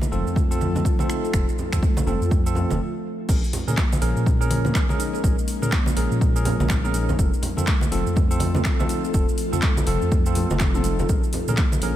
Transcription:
Already playing: F3 C4 F4 A4
0.01 high conga, shaker
0.11 F1 F3 C4 F4 A4, shaker
0.26 F2, shaker
0.36 A3, kick, high conga, shaker
0.51 C4 F4 A4, shaker
0.61 F3, high conga, shaker
0.75 A3, mid tom, high conga, shaker
0.85 kick, shaker
0.99 A3 C4 F4 A4, high conga, shaker
1.10 D#4, finger snap, shaker
1.24 A4, shaker
1.34 F1 C4 F4 A4, finger snap, kick, shaker
1.49 shaker
1.58 low conga, shaker
1.73 F2 C4 F4 A4, finger snap, kick, high conga, shaker
1.83 A3, kick, shaker
1.97 high conga, low conga, shaker
2.07 F1 F3 C4 F4 A4, mid tom, shaker
2.21 F2, shaker
2.31 A3, kick, shaker
2.46 C4 F4 A4, shaker
2.55 F3, low conga, shaker
2.70 F1 A3, high conga, shaker
3.29 A#1 G#3 A#3 C#4 G#4 A#4, kick, crash, shaker
3.44 shaker
3.53 open hi-hat, low conga, shaker
3.67 A#2 C#4 G#4 A#4, high conga, shaker
3.77 A#3, finger snap, kick, clap, shaker
3.93 high conga, shaker
4.02 A#1 F3 C#4 G#4 A#4, open hi-hat, shaker
4.16 A#2, shaker
4.26 kick, high conga, shaker
4.41 C#4 G#4 A#4, shaker
4.50 F3, open hi-hat, high conga, shaker
4.65 A#3, mid tom, high conga, shaker
4.75 finger snap, kick, clap, shaker
4.89 G#3 C#4 G#4 A#4, high conga, shaker
4.99 D#4, open hi-hat, shaker
5.13 A#4, shaker
5.23 A#1 C#4 G#4 A#4, kick, shaker
5.39 shaker
5.48 open hi-hat, shaker
5.62 A#2 C#4 G#4 A#4, high conga, shaker
5.72 A#3, finger snap, kick, clap, shaker
5.86 high conga, shaker
5.97 A#1 F3 C#4 G#4 A#4, open hi-hat, shaker
6.11 A#2, shaker
6.21 G#3, kick, shaker
6.36 C#4 G#4 A#4, shaker
6.45 F3, open hi-hat, low conga, shaker
6.60 A#1 A#3, high conga, shaker
6.68 finger snap, kick, clap, high conga, shaker
6.84 G#3 C#4 G#4 A#4, mid tom, shaker
6.94 D#4, open hi-hat, shaker
7.09 A#4, high conga, low conga, shaker
7.18 F1 F3 C4 F4 A4, kick, shaker
7.34 shaker
7.42 open hi-hat, low conga, shaker
7.57 F2 C4 F4 A4, high conga, shaker
7.67 A3, finger snap, kick, clap, shaker
7.81 high conga, shaker
7.92 F1 F3 C4 F4 A4, open hi-hat, shaker
8.06 F2, shaker
8.16 A3, kick, high conga, shaker
8.31 C4 F4 A4, shaker
8.40 F3, open hi-hat, high conga, shaker
8.55 A3, mid tom, high conga, shaker
8.65 finger snap, kick, clap, shaker
8.79 A3 C4 F4 A4, high conga, shaker
8.89 D#4, open hi-hat, shaker
9.04 A4, shaker
9.14 F1 C4 F4 A4, kick, shaker
9.29 shaker
9.38 open hi-hat, shaker
9.53 F2 C4 F4 A4, high conga, shaker
9.62 A3, finger snap, kick, clap, shaker
9.77 high conga, low conga, shaker
9.87 F1 F3 C4 F4 A4, open hi-hat, shaker
10.02 F2, shaker
10.11 A3, kick, shaker
10.26 C4 F4 A4, shaker
10.35 F3, open hi-hat, low conga, shaker
10.50 F1 A3, high conga, shaker
10.60 finger snap, kick, clap, high conga, shaker
10.74 A3 C4 F4 A4, mid tom, shaker
10.84 D#4, open hi-hat, shaker
10.99 A4, high conga, low conga, shaker
11.09 A#1 G#3 A#3 C#4 G#4 A#4, kick, shaker
11.23 shaker
11.33 open hi-hat, low conga, shaker
11.48 A#2 C#4 G#4 A#4, high conga, shaker
11.57 A#3, finger snap, kick, clap, shaker
11.72 high conga, shaker
11.82 A#1 F3 C#4 G#4 A#4, open hi-hat, shaker

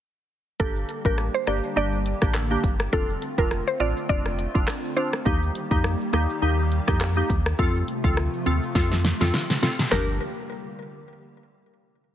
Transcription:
0.60 G1 D3 G3 A#3 D4 G4 A4, kick, shaker
0.76 shaker
0.89 closed hi-hat, shaker
1.05 A1 A#3 D4 G4 A#4, kick, shaker
1.18 cross-stick, shaker
1.34 C5, shaker
1.47 G1 A#3 D4 G4 D5, cross-stick, closed hi-hat, shaker
1.63 shaker
1.76 G1 A#3 D4 G4 D5, shaker
1.93 shaker
2.06 closed hi-hat, shaker
2.22 A1 A#3 D4 G4, kick, cross-stick, shaker
2.34 cross-stick, clap, shaker
2.51 A#3 D4 G4, shaker
2.64 G1, kick, closed hi-hat, shaker
2.80 cross-stick, shaker
2.93 F1 A3 C4 D4 F4 A4, kick, shaker
3.09 shaker
3.22 closed hi-hat, shaker
3.38 F1 C4 D4 F4 A#4, kick, shaker
3.51 cross-stick, shaker
3.67 C5, shaker
3.80 A1 C4 D4 F4 D5, closed hi-hat, shaker
3.97 shaker
4.09 F1 C4 D4 F4 D5, kick, shaker
4.26 cross-stick, shaker
4.39 closed hi-hat, shaker
4.54 F1 C4 D4 F4, kick, shaker
4.68 cross-stick, clap, shaker
4.84 shaker
4.96 C4 D4 F4 C5, closed hi-hat, shaker
5.13 cross-stick, shaker
5.25 D#2 D#3 G3 A#3 D#4 G4, kick, shaker
5.43 shaker
5.55 closed hi-hat, shaker
5.71 F2 A#3 D#4 G4, kick, shaker
5.84 cross-stick, shaker
6.01 shaker
6.13 D#2 A#3 D#4 G4, cross-stick, closed hi-hat, shaker
6.30 shaker
6.42 D#2 A#3 D#4 G4, shaker
6.59 shaker
6.72 closed hi-hat, shaker
6.87 F2 A#3 D#4 G4, kick, cross-stick, shaker
7.01 cross-stick, clap, shaker
7.17 A#3 D#4 G4, shaker
7.30 D#2, kick, closed hi-hat, shaker
7.46 cross-stick, shaker
7.59 F2 C3 F3 A3 C4 F4 A4, kick, shaker
7.75 shaker
7.88 closed hi-hat, shaker
8.04 D2 C4 F4 A4, kick, shaker
8.17 cross-stick, shaker
8.34 shaker
8.46 D#2 C4 F4 A4, closed hi-hat, shaker
8.63 shaker
8.75 F2 C4 F4 A4, kick, snare, shaker
8.92 snare, shaker
9.05 snare, closed hi-hat, shaker
9.21 F2 C4 F4 A4, snare, shaker
9.34 snare, shaker
9.50 snare, shaker
9.62 C4 F4 A4, snare, closed hi-hat, shaker
9.79 snare, shaker
9.91 G1 D3 G3 A#3 D4 G4 A#4, snare, clap, floor tom

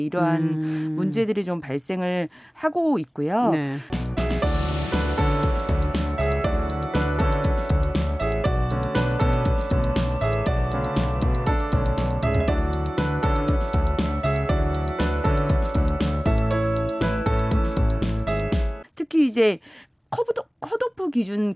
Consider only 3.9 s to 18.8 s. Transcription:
Already playing: F#3 B3 C#4 D4 F#4 A4 B4 D5
3.93 B1, snare, closed hi-hat
4.06 closed hi-hat
4.17 B1 G#4 E5, snare, closed hi-hat
4.30 snare, closed hi-hat
4.42 D2 E3 F#3 D4 F#4 D5 E5 F#5 E6, kick, closed hi-hat, crash, downlifter
4.69 closed hi-hat
4.82 closed hi-hat
4.92 D2 D4 B4, snare, closed hi-hat
5.18 D3 C#4 A4, kick, closed hi-hat
5.32 closed hi-hat
5.43 kick, closed hi-hat
5.56 snare
5.69 D2, kick, closed hi-hat
5.82 closed hi-hat
5.94 D2, snare, closed hi-hat
6.18 C#2 G#4 E5, open hi-hat
6.32 closed hi-hat
6.44 D2 E3 F#3 D4 F#4 D5, kick, closed hi-hat
6.70 closed hi-hat
6.83 closed hi-hat
6.94 D2 D4 B4, snare, closed hi-hat
7.19 D3 C#4 A4, kick, closed hi-hat
7.33 closed hi-hat
7.44 kick, closed hi-hat
7.58 snare
7.70 D2, kick, closed hi-hat
7.83 closed hi-hat
7.95 D2, snare, closed hi-hat
8.20 A1 G#4 E5, open hi-hat
8.32 closed hi-hat
8.44 B1 F#4 B4 D5 A5 D6, kick, closed hi-hat
8.70 D3 A3 C#4, closed hi-hat
8.83 closed hi-hat
8.95 B1 D4 B4, snare, closed hi-hat
9.19 B2 C#4 A4, kick, closed hi-hat
9.33 closed hi-hat
9.45 kick, closed hi-hat
9.58 snare
9.70 B1 D3 A3 C#4, kick, closed hi-hat
9.84 closed hi-hat
9.96 B1, snare, closed hi-hat
10.21 A1 G#4 E5, open hi-hat
10.33 closed hi-hat
10.46 B1 F#4 D5, kick, closed hi-hat
10.72 C#3 D3 A3, closed hi-hat
10.84 closed hi-hat
10.96 B1, snare, closed hi-hat
11.22 B2, kick, closed hi-hat
11.35 closed hi-hat
11.46 D4 A4, kick, closed hi-hat
11.60 closed hi-hat
11.72 B1 D3 A3 C#4, kick, closed hi-hat
11.86 closed hi-hat
11.98 B1, snare, closed hi-hat
12.10 closed hi-hat
12.23 C#2 G#4 E5, closed hi-hat, mid tom
12.34 closed hi-hat, floor tom
12.40 E5
12.48 D2 E3 F#3 D4 F#4 D5 E5 F#5 E6, kick, closed hi-hat
12.73 closed hi-hat
12.86 closed hi-hat
12.98 D2 D4 B4, snare, closed hi-hat
13.23 D3 C#4 A4, kick, closed hi-hat
13.36 closed hi-hat
13.48 kick, closed hi-hat
13.61 snare
13.73 D2, kick, closed hi-hat
13.87 closed hi-hat
13.99 D2, snare, closed hi-hat
14.23 C#2 G#4 E5, open hi-hat
14.36 closed hi-hat
14.49 D2 E3 F#3 D4 F#4 D5, kick, closed hi-hat
14.75 closed hi-hat
14.88 closed hi-hat
14.99 D2 D4 B4, snare, closed hi-hat
15.24 D3 C#4 A4, kick, closed hi-hat
15.37 closed hi-hat
15.50 kick, closed hi-hat
15.62 snare
15.74 D2, kick, closed hi-hat
15.88 closed hi-hat
16.00 D2, snare, closed hi-hat
16.26 A1 E3 A3 C#4 A4 C#5 E5 A5, kick, open hi-hat
16.38 closed hi-hat
16.51 E4 C#5, closed hi-hat
16.76 closed hi-hat
16.89 closed hi-hat
17.01 A1 E4 B4, snare, closed hi-hat
17.26 A2 C#4 A4, kick, closed hi-hat
17.39 closed hi-hat
17.51 E3 A3 C#4, kick, closed hi-hat
17.64 snare
17.77 A1, kick, closed hi-hat
17.90 closed hi-hat
18.01 A1, snare, closed hi-hat
18.27 G#1 G#4 E5, open hi-hat
18.40 closed hi-hat
18.52 kick, snare

